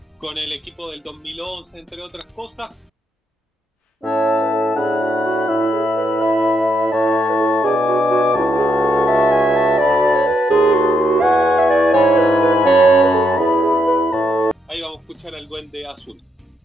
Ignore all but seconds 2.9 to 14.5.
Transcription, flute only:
4.05 4.79 A5 medium
4.78 6.93 B5 medium
6.93 7.67 C#6 medium
7.65 8.37 D6 medium
8.35 9.78 C#6 medium
9.79 10.25 B5 medium
10.51 11.18 C6 medium
11.23 11.97 C#6 medium
11.96 13.39 B5 medium
13.40 14.15 B5 medium
14.13 14.52 C#6 medium

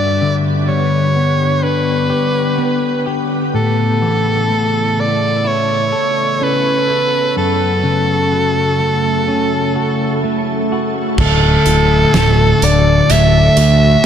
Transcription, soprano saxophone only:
0.00 0.36 D5 medium
0.68 1.65 C#5 medium
1.63 3.07 B4 medium
3.55 5.02 A4 medium
5.00 5.49 D5 medium
5.47 6.45 C#5 medium
6.44 7.37 B4 medium
7.38 10.20 A4 medium
11.20 12.65 A4 medium
12.64 13.13 D5 medium
13.11 14.06 E5 medium

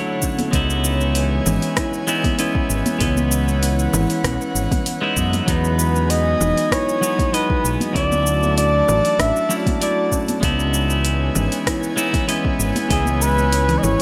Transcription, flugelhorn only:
5.49 6.12 B4 medium
6.10 6.74 D#5 loud
6.72 7.35 C#5 loud
7.34 7.81 B4 medium
7.96 8.54 D5 loud
8.58 9.22 D5 loud
9.20 9.55 E5 loud
9.83 10.26 D5 medium
12.92 13.24 G#4 loud
13.22 13.80 B4 loud
13.78 13.85 D#5 medium
13.83 14.02 C#5 loud

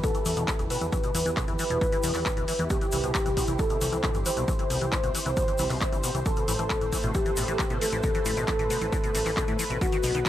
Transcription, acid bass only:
0.04 0.11 B2 medium
0.15 0.20 E3 medium
0.26 0.31 E3 loud
0.37 0.45 B2 loud
0.48 0.53 E3 medium
0.59 0.64 E3 medium
0.70 0.78 B2 loud
0.81 0.87 E3 medium
0.92 0.98 E3 loud
1.04 1.11 B2 loud
1.15 1.20 E3 medium
1.26 1.31 E3 loud
1.37 1.45 B2 medium
1.48 1.53 E3 medium
1.59 1.64 E3 loud
1.70 1.78 B2 medium
1.81 1.87 E3 medium
1.93 1.98 E3 loud
2.04 2.11 B2 loud
2.15 2.20 E3 medium
2.26 2.31 E3 medium
2.37 2.45 B2 medium
2.48 2.53 E3 medium
2.59 2.64 E3 loud
2.70 2.78 B2 loud
2.81 2.87 E3 medium
2.93 2.98 E3 loud
3.04 3.11 B2 loud
3.15 3.20 E3 medium
3.26 3.31 E3 loud
3.37 3.45 B2 loud
3.48 3.53 E3 medium
3.59 3.64 E3 loud
3.70 3.78 B2 medium
3.81 3.87 E3 medium
3.92 3.98 E3 loud
4.04 4.11 B2 loud
4.15 4.20 E3 medium
4.26 4.31 E3 loud
4.37 4.45 B2 medium
4.48 4.53 E3 medium
4.59 4.64 E3 loud
4.70 4.78 B2 loud
4.81 4.87 E3 medium
4.92 4.98 E3 medium
5.03 5.11 B2 loud
5.15 5.20 E3 medium
5.26 5.31 E3 loud
5.37 5.45 B2 loud
5.48 5.53 E3 medium
5.59 5.64 E3 loud
5.70 5.78 B2 loud
5.81 5.87 E3 medium
5.92 5.98 E3 medium
6.04 6.11 B2 loud
6.15 6.20 E3 medium
6.26 6.31 E3 loud
6.37 6.45 B2 loud
6.48 6.53 E3 medium
6.59 6.64 E3 loud
6.70 6.78 B2 loud
6.81 6.87 E3 medium
6.92 6.98 E3 loud
7.04 7.11 B2 loud
7.15 7.20 E3 medium
7.26 7.31 E3 loud
7.37 7.45 B2 loud
7.48 7.53 E3 medium
7.59 7.64 E3 loud
7.70 7.78 B2 medium
7.81 7.87 E3 medium
7.93 7.98 E3 loud
8.04 8.11 B2 loud
8.15 8.20 E3 medium
8.26 8.31 E3 medium
8.37 8.45 B2 loud
8.48 8.53 E3 medium
8.59 8.64 E3 loud
8.70 8.78 B2 loud
8.81 8.87 E3 medium
8.93 8.98 E3 loud
9.04 9.11 B2 loud
9.15 9.20 E3 medium
9.26 9.31 E3 loud
9.37 9.45 B2 loud
9.48 9.53 E3 medium
9.59 9.64 E3 loud
9.70 9.78 B2 loud
9.81 9.87 D#3 medium
9.93 9.98 D#3 loud
10.04 10.11 B2 loud
10.15 10.20 D#3 medium
10.26 10.29 D#3 medium

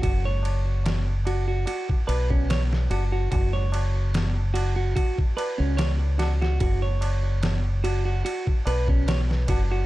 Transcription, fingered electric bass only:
0.03 1.64 F#1 medium
2.08 2.87 B1 medium
2.90 3.27 F#1 medium
3.32 4.93 F#1 medium
5.60 6.58 C#2 medium
6.61 8.22 F#1 medium
8.66 9.45 B1 medium
9.48 9.85 F#1 medium

